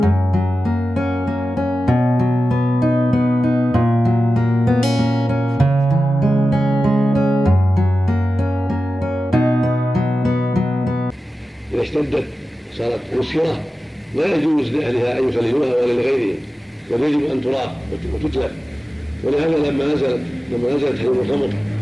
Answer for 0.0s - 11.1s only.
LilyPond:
\new Staff \with { instrumentName = "Steel-string acoustic guitar" } { \time 6/8 \key b \major \tempo 4. = 65 fis,8 fis8 ais8 cis'8 ais8 cis'8 | b,8 fis8 b8 dis'8 b8 dis'8 | ais,8 fis8 ais8 b16 cis'16 ais8 cis'8 | cis8 e8 gis8 cis'8 gis8 cis'8 |
fis,8 fis8 ais8 cis'8 ais8 cis'8 | <b, dis'>8 b8 fis8 b8 fis8 b8 | }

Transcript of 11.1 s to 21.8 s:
إذا اشتدت صارت مسكره لا يجوز لأهلها أن يخللوها ولا لغيرهم بل يجب أن تراق وتتلف. ولهذا لما نزلت لما نزلت حريم الخمر